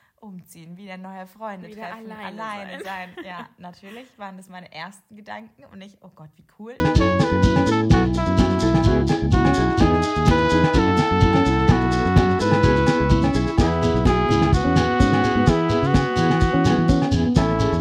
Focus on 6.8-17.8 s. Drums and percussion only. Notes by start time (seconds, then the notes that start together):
6.84 snare, low agogo
6.95 kick, shekere
7.19 snare, muted conga, high conga, low agogo, shekere
7.43 kick, high conga, shekere
7.56 snare, low agogo
7.66 shekere
7.90 kick, snare, muted conga, low agogo, shekere
8.03 snare
8.14 shekere
8.25 shekere
8.38 kick, snare, muted conga, high conga, low conga, low agogo, shekere
8.50 snare, shekere
8.60 shekere
8.74 snare, low agogo
8.83 kick, muted conga, shekere
9.07 snare, muted conga, high conga, low agogo, shekere
9.31 kick, high conga, shekere
9.45 snare, low agogo
9.54 shekere
9.69 snare
9.78 kick, snare, muted conga, low agogo, shekere
9.93 snare
10.03 shekere
10.15 shekere
10.26 kick, snare, muted conga, high conga, low agogo, shekere
10.38 snare, shekere
10.50 shekere
10.63 snare, low agogo
10.74 kick, muted conga, shekere
10.97 snare, muted conga, high conga, low agogo, shekere
11.20 kick, high conga, shekere
11.33 snare, low agogo
11.46 shekere
11.58 snare
11.68 kick, snare, muted conga, low agogo, shekere
11.81 shekere
11.92 shekere
12.05 shekere
12.16 kick, snare, muted conga, high conga, low conga, low agogo, shekere
12.30 shekere
12.40 shekere
12.51 snare, low agogo, shekere
12.63 kick, muted conga, shekere
12.76 shekere
12.87 snare, muted conga, high conga, low agogo, shekere
13.10 kick, high conga, shekere
13.22 snare, low agogo, shekere
13.34 shekere
13.47 snare, shekere
13.58 kick, snare, muted conga, low agogo, shekere
13.70 snare
13.82 muted conga, shekere
13.96 shekere
14.05 kick, snare, high conga, low agogo, shekere
14.29 high conga, shekere
14.41 snare, low agogo
14.53 kick, muted conga, shekere
14.76 snare, low agogo, shekere
15.00 kick, high conga, shekere
15.12 snare, low agogo
15.24 muted conga, shekere
15.47 kick, snare, muted conga, low agogo, shekere
15.69 muted conga, shekere
15.83 shekere
15.94 kick, snare, high conga, low agogo, shekere
16.16 shekere
16.30 snare, low agogo
16.41 kick, muted conga, shekere
16.65 snare, high conga, low conga, low agogo, shekere
16.88 kick, high conga, shekere
17.02 snare, low agogo
17.11 muted conga, shekere
17.35 kick, snare, muted conga, low agogo, shekere
17.49 snare
17.60 shekere
17.73 shekere